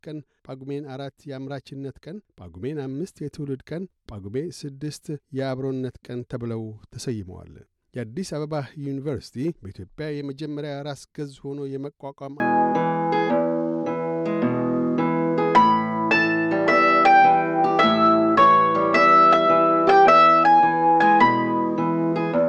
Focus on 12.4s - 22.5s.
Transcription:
Already playing: steel-string acoustic guitar E2 B2 E3 G#3 G#4, mandolin G#5
12.75 steel-string acoustic guitar E3
13.12 steel-string acoustic guitar G#4
13.30 steel-string acoustic guitar E2
13.86 steel-string acoustic guitar E3
14.25 steel-string acoustic guitar G#3
14.42 steel-string acoustic guitar B2
14.98 steel-string acoustic guitar E3
15.38 steel-string acoustic guitar G#4
15.55 steel-string acoustic guitar A2, mandolin B5
16.11 steel-string acoustic guitar E3, mandolin A5
16.51 steel-string acoustic guitar G3
16.68 steel-string acoustic guitar E2, mandolin E5
17.05 mandolin G5
17.24 steel-string acoustic guitar E3
17.64 steel-string acoustic guitar G4
17.79 mandolin E5
17.83 steel-string acoustic guitar A2
18.37 steel-string acoustic guitar E3, mandolin C#5
18.75 steel-string acoustic guitar G3
18.93 steel-string acoustic guitar E2, mandolin E5
19.32 mandolin E5
19.49 steel-string acoustic guitar E3
19.87 steel-string acoustic guitar G4, mandolin G5
20.06 steel-string acoustic guitar E2, mandolin E5
20.45 mandolin G#5
20.63 steel-string acoustic guitar E3
21.00 steel-string acoustic guitar G#3, mandolin G#5
21.20 steel-string acoustic guitar B2, mandolin B5
21.78 steel-string acoustic guitar E3
22.16 steel-string acoustic guitar G#4
22.33 steel-string acoustic guitar E2

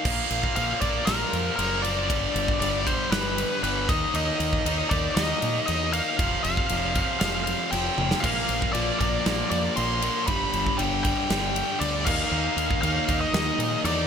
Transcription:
Already playing: lead electric guitar F5
0.05 fingered electric bass A#1, distorted electric guitar A#2 F3 A#3, kick, crash
0.31 fingered electric bass A#1, ride
0.44 kick
0.56 fingered electric bass A#1, distorted electric guitar A#2 F3 A#3, lead electric guitar F5, ride
0.81 fingered electric bass A#1, distorted electric guitar A#2 F3 A#3, lead electric guitar D5, kick, ride
1.05 fingered electric bass A#1, distorted electric guitar A#2 F3 A#3, lead electric guitar A#4, snare, ride
1.33 fingered electric bass F2, ride
1.56 fingered electric bass F#1, distorted electric guitar A#2 F3 A#3, lead electric guitar A#4, ride
1.82 distorted electric guitar A#2 F3 A#3, lead electric guitar D5, ride
2.09 fingered electric bass G1, distorted electric guitar G2 D3 G3, kick, ride
2.35 fingered electric bass G1, ride
2.48 kick
2.60 fingered electric bass G1, distorted electric guitar G2 D3 G3, lead electric guitar D5, ride
2.87 distorted electric guitar G2 D3 G3, lead electric guitar C5, kick, ride
3.12 fingered electric bass G1, distorted electric guitar G2 D3 G3, lead electric guitar B4, snare, ride
3.38 ride
3.63 fingered electric bass G1, distorted electric guitar G2 D3 G3, lead electric guitar B4, ride
3.89 fingered electric bass D#2, distorted electric guitar D#3 A#3 D#4, lead electric guitar D#5, kick, snare, ride
4.14 fingered electric bass D#2, distorted electric guitar D#3 A#3 D#4, lead electric guitar D#5, ride
4.40 fingered electric bass D#2, ride
4.53 kick
4.65 fingered electric bass D#2, distorted electric guitar D#3 A#3 D#4, ride
4.90 fingered electric bass D#2, distorted electric guitar D#3 A#3 D#4, lead electric guitar D5, kick, ride
5.15 fingered electric bass D#2, distorted electric guitar D#3 A#3 D#4, lead electric guitar D#5, snare, ride
5.42 fingered electric bass A#2, ride
5.67 fingered electric bass E2, distorted electric guitar D#3 A#3 D#4, lead electric guitar D#5, ride
5.93 distorted electric guitar D#3 A#3 D#4, lead electric guitar F5, ride
6.19 fingered electric bass F1, distorted electric guitar F2 C3 F3, kick, ride
6.44 fingered electric bass F1, lead electric guitar F5, ride
6.57 kick
6.69 fingered electric bass F1, distorted electric guitar F2 C3 F3, ride
6.95 distorted electric guitar F2 C3 F3, kick, ride
7.20 fingered electric bass F1, distorted electric guitar F2 C3 F3, lead electric guitar F5, snare, ride
7.47 ride
7.71 fingered electric bass F1, distorted electric guitar F2 C3 F3, lead electric guitar G5, ride
7.98 fingered electric bass F1, distorted electric guitar F2 C3 F3, high tom
8.11 snare
8.20 fingered electric bass A#1, distorted electric guitar A#2 F3 A#3, lead electric guitar F5, kick, crash
8.49 fingered electric bass A#1, ride
8.62 kick
8.73 fingered electric bass A#1, distorted electric guitar A#2 F3 A#3, lead electric guitar D5, ride
8.99 fingered electric bass A#1, distorted electric guitar A#2 F3 A#3, lead electric guitar D5, kick, ride
9.26 fingered electric bass A#1, distorted electric guitar A#2 F3 A#3, snare, ride
9.50 fingered electric bass F2, lead electric guitar D5, ride
9.76 fingered electric bass A#1, distorted electric guitar A#2 F3 A#3, lead electric guitar C6, ride
10.02 distorted electric guitar A#2 F3 A#3, ride
10.27 fingered electric bass G1, distorted electric guitar G2 D3 G3, lead electric guitar B5, kick, ride
10.54 fingered electric bass G1, ride
10.67 kick
10.78 fingered electric bass G1, distorted electric guitar G2 D3 G3, lead electric guitar G5, ride
11.04 distorted electric guitar G2 D3 G3, lead electric guitar G5, kick, ride
11.30 fingered electric bass G1, distorted electric guitar G2 D3 G3, snare, ride
11.56 ride
11.80 fingered electric bass D2, distorted electric guitar G2 D3 G3, lead electric guitar D5, ride
12.06 fingered electric bass D#2, distorted electric guitar D#3 A#3 D#4, lead electric guitar F5, kick, crash
12.31 fingered electric bass D#2, distorted electric guitar D#3 A#3 D#4
12.57 fingered electric bass D#2, ride
12.71 kick
12.82 fingered electric bass D#2, distorted electric guitar D#3 A#3 D#4, lead electric guitar F5, ride
13.08 fingered electric bass D#2, distorted electric guitar D#3 A#3 D#4, kick, ride
13.21 lead electric guitar D#5
13.33 fingered electric bass D#2, distorted electric guitar D#3 A#3 D#4, lead electric guitar D#5, snare, ride
13.59 fingered electric bass A#2, ride
13.84 fingered electric bass E2, distorted electric guitar D#3 A#3 D#4, lead electric guitar D5, ride

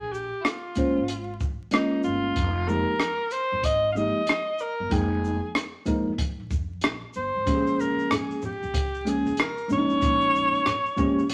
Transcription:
Already playing: upright bass A#1, alto saxophone G#4
0.12 alto saxophone G4, shaker
0.41 alto saxophone E4 F4, cross-stick
0.46 closed hi-hat
0.76 tine electric piano G#3 A#3 C#4 F4 C5, kick, closed hi-hat, shaker
0.97 upright bass G#1
1.08 closed hi-hat
1.40 kick, shaker
1.71 tine electric piano G#3 A#3 C#4 F4 A#4, alto saxophone D#4, cross-stick, closed hi-hat
2.03 upright bass G1, alto saxophone F4, shaker
2.36 upright bass F1, kick, closed hi-hat
2.67 tine electric piano F3 G#3 A#3 D#4 G4, alto saxophone A#4, shaker
3.00 cross-stick, closed hi-hat
3.31 alto saxophone C5, closed hi-hat, shaker
3.52 upright bass G#1
3.63 alto saxophone D#5, kick, closed hi-hat
3.92 tine electric piano F3 G#3 A#3, alto saxophone D#5 F5, shaker
3.97 tine electric piano D#4 G4
4.27 cross-stick, closed hi-hat
4.59 alto saxophone A#4, shaker
4.80 upright bass G1
4.90 upright bass F1, tine electric piano F3 G#3 A#3 D#4 G5, alto saxophone G#4, kick, closed hi-hat
5.25 shaker
5.55 cross-stick, closed hi-hat
5.85 tine electric piano F3 G#3 A#3 D#4 A#4, kick, closed hi-hat, shaker
6.07 upright bass G1
6.18 kick, closed hi-hat
6.40 upright bass A#1
6.51 upright bass F2, kick, shaker
6.81 upright bass A#1, cross-stick, closed hi-hat
7.13 upright bass G1, alto saxophone C5, shaker
7.36 upright bass G#1
7.46 upright bass A#1, tine electric piano F3 G#3 A#3 C#4 G4, kick, closed hi-hat, maracas
7.54 tine electric piano G#4
7.67 maracas
7.79 alto saxophone A#4, high conga, maracas, shaker
7.99 maracas
8.11 alto saxophone G#4, cross-stick, closed hi-hat, low conga, maracas
8.31 maracas
8.42 alto saxophone G4, low conga, shaker, maracas
8.63 upright bass C#2, maracas
8.74 kick, closed hi-hat, high conga, maracas
8.94 maracas
9.05 tine electric piano F3 G#3 A#3 C#4 G#4, closed hi-hat, shaker, maracas
9.10 alto saxophone G#4
9.26 high conga, maracas
9.37 alto saxophone A#4, cross-stick, closed hi-hat, maracas
9.57 maracas
9.68 tine electric piano F3 G#3 A#3 C#4 D4, low conga, shaker, maracas
9.73 alto saxophone C#5
9.78 tine electric piano D#4
9.90 upright bass G#1, maracas
10.02 upright bass A#1, kick, closed hi-hat, maracas
10.21 maracas
10.35 high conga, maracas, shaker
10.54 maracas
10.66 cross-stick, closed hi-hat, low conga, maracas
10.86 maracas
10.97 tine electric piano F3 G#3 A#3 C#4 G4, kick, low conga, maracas, shaker
11.18 upright bass G#1, maracas
11.29 closed hi-hat, high conga, maracas

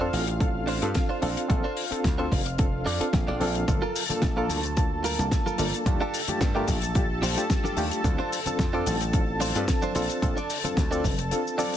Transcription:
Already playing: analog synth pad F4 F5
0.00 reed electric piano C4 D4 F4 A4, clean electric guitar D4 F4 C5
0.13 slap bass A1, open hi-hat
0.28 muted clean electric guitar stroke, closed hi-hat
0.40 reed electric piano C4 D4 F4 A4, kick, closed hi-hat
0.67 clean electric guitar D4 F4 C5, open hi-hat
0.82 slap bass G2, reed electric piano C4 D4 F4 A4, closed hi-hat
0.94 kick, snare, closed hi-hat
1.09 clean electric guitar D4 F4 C5
1.22 slap bass A#1, reed electric piano C4 D4 F4 A4, clean electric guitar D4 A4 C5, open hi-hat
1.37 closed hi-hat
1.49 slap bass A#1, reed electric piano C4 D4 F4 A4, kick, closed hi-hat
1.64 clean electric guitar D4 A4 C5
1.77 open hi-hat
1.91 reed electric piano C4 D4 F4 A4, muted slap bass stroke, closed hi-hat
2.04 slap bass D2, muted clean electric guitar stroke, kick, snare, closed hi-hat
2.18 reed electric piano C4 D4 F4 A4, clean electric guitar D4 A4 C5
2.32 slap bass F1, kick, open hi-hat
2.46 muted clean electric guitar stroke, closed hi-hat
2.58 reed electric piano C4 D4 F4 A4, kick, closed hi-hat
2.86 slap bass F2, clean electric guitar D4 A4 D5, open hi-hat
3.00 reed electric piano C4 D4 F4 A4, muted slap bass stroke, closed hi-hat
3.13 slap bass A#1, kick, snare, closed hi-hat
3.27 slap bass A#1, clean electric guitar D4 A4 D5
3.40 slap bass A#1, reed electric piano C4 D4 F4 A4, open hi-hat
3.55 closed hi-hat
3.68 slap bass G1, reed electric piano A#3 D4 F4 A4, analog synth pad A4 A5, kick, closed hi-hat, high conga, low conga, cabasa
3.82 clean electric guitar F4 A4 A#4
3.95 open hi-hat, cabasa
4.09 reed electric piano A#3 D4 F4 A4, muted slap bass stroke, closed hi-hat, high conga, low conga, cabasa
4.22 slap bass A#1, muted clean electric guitar stroke, kick, snare, closed hi-hat, cabasa
4.36 reed electric piano A#3 D4 F4 A4, clean electric guitar F4 A4 A#4
4.48 slap bass D2, open hi-hat, high conga, cabasa
4.63 muted clean electric guitar stroke, closed hi-hat, cabasa
4.77 reed electric piano A#3 D4 F4 A5, kick, closed hi-hat, cabasa
5.04 clean electric guitar F4 A4 A#4, open hi-hat, high conga, cabasa
5.19 slap bass C2, reed electric piano A#3 D4 F4 A5, closed hi-hat, cabasa
5.31 kick, snare, closed hi-hat, cabasa
5.46 clean electric guitar F4 A4 A#4, high conga, cabasa
5.58 slap bass G1, reed electric piano A#3 D4 F4 A4, open hi-hat, cabasa
5.74 closed hi-hat, cabasa
5.85 slap bass D#2, reed electric piano A3 D4 F4 G4, kick, closed hi-hat, high conga, low conga, cabasa
6.00 clean electric guitar D4 F4 G4 A4
6.14 open hi-hat, cabasa
6.28 reed electric piano A3 D4 F4 G4, muted slap bass stroke, closed hi-hat, high conga, low conga, cabasa
6.40 slap bass G2, muted clean electric guitar stroke, kick, snare, closed hi-hat, cabasa
6.55 reed electric piano A3 D4 F4 G4, clean electric guitar D4 F4 G4 A#4
6.68 slap bass A#1, kick, open hi-hat, high conga, cabasa
6.82 muted clean electric guitar stroke, closed hi-hat, cabasa
6.95 reed electric piano D4 F4 G4, kick, closed hi-hat, cabasa
7.22 slap bass A#1, clean electric guitar D4 F4 G4 C5, open hi-hat, high conga, cabasa
7.37 reed electric piano A3 D4 F4 G4, closed hi-hat, cabasa
7.50 kick, snare, closed hi-hat, cabasa
7.64 clean electric guitar D4 F4 G4 A4, high conga, cabasa
7.77 slap bass D#2, reed electric piano A3 D4 F4 G4, open hi-hat, cabasa
7.91 closed hi-hat, cabasa
8.04 slap bass D2, reed electric piano C4 D4 F4 A4, kick, closed hi-hat, high conga, low conga, cabasa
8.18 clean electric guitar D4 F4 C5
8.32 open hi-hat, cabasa
8.46 reed electric piano C4 D4 F4 A4, muted slap bass stroke, closed hi-hat, high conga, low conga, cabasa
8.59 slap bass F2, muted clean electric guitar stroke, kick, snare, closed hi-hat, cabasa
8.73 reed electric piano C4 D4 F4 A4, clean electric guitar D4 F4 D5
8.86 slap bass A1, open hi-hat, high conga, cabasa
9.00 muted clean electric guitar stroke, closed hi-hat, cabasa
9.13 reed electric piano C4 D4 F4 A4, kick, closed hi-hat, cabasa
9.40 clean electric guitar D4 F4 C5, open hi-hat, high conga, cabasa
9.55 slap bass G2, reed electric piano C4 D4 F4 A4, closed hi-hat, cabasa
9.68 kick, snare, closed hi-hat, cabasa
9.82 clean electric guitar D4 F4 C5, high conga, cabasa
9.95 slap bass A#1, reed electric piano C4 D4 F4 A4, clean electric guitar D4 A4 C5, open hi-hat, cabasa
10.10 closed hi-hat, cabasa
10.22 slap bass A#1, reed electric piano C4 D4 F4 A4, kick, closed hi-hat, high conga, low conga, cabasa
10.37 clean electric guitar D4 A4 D5, cabasa
10.50 open hi-hat, cabasa
10.64 reed electric piano C4 D4 F4 A4, muted slap bass stroke, closed hi-hat, high conga, low conga, cabasa
10.76 slap bass D2, muted clean electric guitar stroke, kick, snare, closed hi-hat, cabasa
10.91 reed electric piano C4 D4 F4 A4, clean electric guitar D4 A4 D5, cabasa
11.04 slap bass F1, kick, open hi-hat, high conga, cabasa
11.18 muted clean electric guitar stroke, closed hi-hat, cabasa
11.31 reed electric piano C4 D4 F4 A4, closed hi-hat, cabasa
11.47 cabasa
11.58 reed electric piano C4 D4 F4 A4, clean electric guitar D4 A4 D5, open hi-hat, high conga, cabasa
11.74 closed hi-hat

